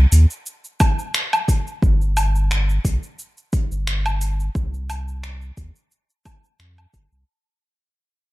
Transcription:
0.12 0.26 D#2 loud
0.12 open hi-hat medium
0.12 cabasa medium
0.30 cabasa soft
0.46 cabasa soft
0.64 cabasa soft
0.80 kick loud
0.80 open hi-hat medium
0.80 cabasa medium
0.80 low woodblock medium
0.99 cabasa soft
1.14 finger snap medium
1.14 cabasa soft
1.33 cabasa soft
1.33 low woodblock medium
1.48 kick medium
1.48 open hi-hat medium
1.48 cabasa medium
1.67 cabasa soft
1.82 2.79 G1 loud
1.82 kick loud
1.82 cabasa soft
2.01 cabasa soft
2.17 open hi-hat medium
2.17 cabasa medium
2.17 low woodblock medium
2.35 cabasa soft
2.51 finger snap medium
2.51 cabasa soft
2.69 cabasa soft
2.85 2.99 B1 medium
2.85 kick medium
2.85 open hi-hat loud
2.85 cabasa medium
3.03 cabasa soft
3.19 cabasa soft
3.37 cabasa soft
3.53 kick loud
3.53 open hi-hat medium
3.53 cabasa medium
3.71 4.49 G1 medium
3.71 cabasa soft
3.87 finger snap loud
3.87 cabasa soft
4.06 cabasa soft
4.06 low woodblock medium
4.21 open hi-hat medium
4.21 cabasa medium
4.40 cabasa soft
4.55 5.52 C2 loud
4.55 kick loud
4.55 cabasa soft
4.74 cabasa soft
4.90 open hi-hat medium
4.90 cabasa medium
4.90 low woodblock medium
5.08 cabasa soft
5.23 finger snap loud
5.23 cabasa soft
5.42 cabasa soft
5.57 5.72 D#2 medium
5.57 kick medium
5.57 open hi-hat medium
5.57 cabasa medium
5.76 cabasa soft
5.91 cabasa soft
6.10 cabasa soft
6.25 kick loud
6.25 open hi-hat loud
6.25 cabasa medium
6.25 low woodblock medium
6.44 cabasa soft
6.59 6.86 F2 loud
6.59 finger snap loud
6.59 cabasa soft
6.78 cabasa soft
6.78 low woodblock medium
6.94 7.08 G1 loud
6.94 kick medium
6.94 open hi-hat loud
6.94 cabasa medium
7.12 7.24 C2 medium
7.12 cabasa soft

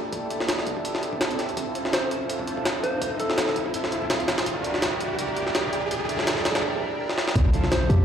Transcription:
0.00 0.11 D4 medium
0.00 0.11 E4 medium
0.00 0.11 G4 medium
0.00 0.11 A4 medium
0.00 riser medium
0.12 0.65 D4 medium
0.12 0.65 E4 medium
0.12 0.65 G4 medium
0.12 0.65 A4 medium
0.12 kick loud
0.12 closed hi-hat medium
0.30 closed hi-hat medium
0.40 snare medium
0.48 snare loud
0.48 closed hi-hat medium
0.59 snare soft
0.67 1.19 D4 medium
0.67 1.20 E4 medium
0.67 1.20 G4 medium
0.67 1.20 A4 medium
0.67 kick loud
0.67 closed hi-hat medium
0.77 kick medium
0.85 closed hi-hat medium
0.95 snare medium
1.03 closed hi-hat medium
1.13 kick medium
1.21 1.28 D4 medium
1.21 1.28 E4 medium
1.21 1.28 G4 medium
1.21 1.28 A4 loud
1.21 snare loud
1.21 closed hi-hat medium
1.31 1.55 D4 loud
1.31 1.55 E4 medium
1.31 1.55 G4 medium
1.31 1.55 A4 loud
1.31 closed hi-hat soft
1.39 snare soft
1.39 closed hi-hat medium
1.49 closed hi-hat soft
1.57 2.09 C4 medium
1.57 2.09 E4 medium
1.57 2.09 F4 medium
1.57 2.09 A4 medium
1.57 kick loud
1.57 closed hi-hat medium
1.75 closed hi-hat medium
1.85 snare soft
1.93 2.10 C5 medium
1.93 snare loud
1.93 closed hi-hat medium
2.11 3.00 C4 medium
2.11 3.00 E4 medium
2.11 3.00 F4 medium
2.11 3.00 A4 medium
2.11 closed hi-hat medium
2.29 closed hi-hat medium
2.39 kick medium
2.47 closed hi-hat medium
2.57 kick medium
2.65 snare loud
2.65 closed hi-hat medium
2.83 3.06 C5 medium
2.83 kick medium
2.83 closed hi-hat medium
3.02 3.54 C4 medium
3.02 3.54 E4 medium
3.02 3.54 F4 medium
3.02 3.54 A4 medium
3.02 kick loud
3.02 closed hi-hat medium
3.20 3.56 A4 medium
3.20 closed hi-hat medium
3.30 snare medium
3.38 snare loud
3.38 closed hi-hat medium
3.48 snare soft
3.56 4.44 C4 medium
3.56 4.44 E4 medium
3.56 4.44 F4 medium
3.56 4.44 A4 medium
3.56 kick loud
3.56 closed hi-hat medium
3.66 kick medium
3.74 closed hi-hat medium
3.84 snare soft
3.92 closed hi-hat medium
4.02 kick medium
4.10 snare loud
4.10 closed hi-hat medium
4.20 closed hi-hat soft
4.28 snare loud
4.28 closed hi-hat medium
4.38 snare loud
4.38 closed hi-hat medium
4.46 4.99 D4 medium
4.46 4.99 E4 medium
4.46 4.99 G4 medium
4.46 4.99 A#4 medium
4.46 kick loud
4.46 closed hi-hat medium
4.64 closed hi-hat medium
4.74 snare soft
4.82 snare loud
4.82 closed hi-hat medium
5.01 5.89 D4 medium
5.01 5.89 E4 medium
5.01 5.89 G4 medium
5.01 5.89 A#4 medium
5.01 closed hi-hat medium
5.19 closed hi-hat medium
5.29 kick medium
5.37 closed hi-hat medium
5.47 snare soft
5.55 snare loud
5.55 closed hi-hat medium
5.73 closed hi-hat medium
5.91 6.43 D4 medium
5.91 6.43 E4 medium
5.91 6.43 G4 medium
5.91 6.43 A#4 medium
5.91 kick loud
5.91 closed hi-hat medium
6.09 closed hi-hat medium
6.19 snare medium
6.27 snare loud
6.27 closed hi-hat medium
6.37 snare soft
6.45 6.98 D4 medium
6.45 6.98 E4 medium
6.45 6.98 G4 medium
6.45 6.98 A#4 medium
6.45 snare loud
6.45 closed hi-hat medium
6.55 snare loud
6.55 closed hi-hat medium
6.99 7.07 D4 loud
6.99 7.07 E4 medium
6.99 7.07 G4 medium
6.99 7.07 A#4 loud
7.09 7.34 D4 loud
7.09 7.34 E4 medium
7.09 7.34 G4 medium
7.09 7.34 A#4 loud
7.09 snare medium
7.18 snare medium
7.28 snare medium
7.35 7.44 D2 loud
7.35 7.88 C4 medium
7.35 7.88 E4 medium
7.35 7.88 F4 medium
7.35 7.88 A4 medium
7.35 kick loud
7.35 closed hi-hat medium
7.35 impact medium
7.54 closed hi-hat medium
7.64 snare soft
7.72 7.88 C5 medium
7.72 snare loud
7.72 closed hi-hat medium
7.89 8.05 F2 medium
7.89 8.05 C4 medium
7.89 8.05 E4 medium
7.89 8.05 F4 medium
7.89 7.96 G4 medium
7.89 8.05 A4 medium
7.89 closed hi-hat medium
8.00 8.05 G4 medium

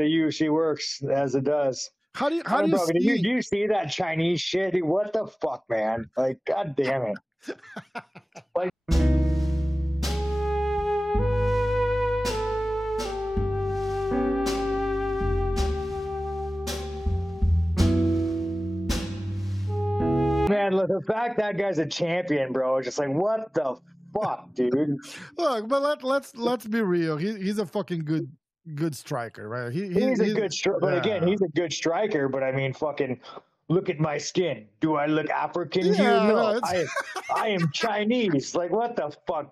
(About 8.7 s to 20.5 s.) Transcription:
8.88 10.73 C#2 medium
8.88 13.34 E3 soft
8.88 brush sweep soft
8.88 snare soft
8.95 13.37 B3 soft
8.99 13.40 D#4 soft
10.02 brush sweep soft
10.02 snare soft
10.02 hi-hat pedal soft
10.07 11.20 G#4 medium
10.77 muted upright bass stroke soft
11.14 13.32 G#1 medium
11.14 brush sweep soft
11.19 12.32 B4 medium
12.25 brush sweep soft
12.25 snare soft
12.25 hi-hat pedal soft
12.30 13.07 A4 medium
12.98 snare soft
13.05 17.45 G4 medium
13.35 15.17 G1 medium
13.35 brush sweep soft
14.11 17.78 B3 soft
14.11 17.80 C#4 soft
14.46 brush sweep soft
14.46 snare soft
14.46 hi-hat pedal soft
15.21 15.55 F1 soft
15.56 17.01 D2 medium
15.56 brush sweep soft
15.56 snare soft
16.67 brush sweep soft
16.67 snare soft
16.67 hi-hat pedal soft
17.06 17.40 F2 soft
17.42 17.76 E2 medium
17.77 18.86 F#2 medium
17.77 20.47 F#3 soft
17.77 19.99 B3 soft
17.77 20.00 E4 soft
17.77 brush sweep soft
17.77 snare soft
18.89 19.96 G2 medium
18.89 brush sweep soft
18.89 snare soft
18.89 hi-hat pedal soft
19.69 20.47 G#4 medium
19.99 20.47 C#2 medium
19.99 20.47 B3 soft
19.99 20.47 E4 soft
19.99 brush sweep soft

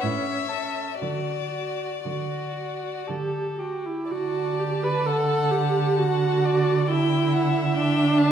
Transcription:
0.01 0.87 A2 medium
0.01 0.49 C#4 soft
0.01 0.51 C#5 medium
0.01 1.00 E5 medium
0.49 1.00 C#4 soft
0.49 0.99 A4 soft
1.00 1.91 D3 medium
1.00 1.92 F#4 soft
1.00 1.51 F#4 soft
1.00 3.05 D5 medium
1.52 2.03 F#4 soft
2.04 2.95 D3 soft
2.04 3.09 F#4 soft
2.04 2.55 F#4 soft
2.55 3.07 F#4 soft
3.08 3.98 D3 soft
3.08 3.57 G4 soft
3.08 3.60 A4 soft
3.59 3.87 F#4 medium
3.59 4.10 G4 soft
3.86 4.12 E4 medium
4.10 8.31 D3 medium
4.10 4.61 F#4 medium
4.10 5.09 D5 soft
4.10 6.86 A5 medium
4.59 4.85 G4 medium
4.83 5.08 B4 medium
5.06 5.52 A4 medium
5.06 6.00 F#5 soft
5.51 6.00 G4 medium
5.98 6.89 F#4 medium
5.98 6.46 F#5 soft
6.45 6.92 D5 medium
6.88 7.76 E4 medium
6.88 8.31 E5 medium
6.88 7.34 G5 medium
7.33 7.75 F#5 medium
7.76 8.31 D4 medium
7.76 8.20 G5 medium
8.18 8.31 A5 medium

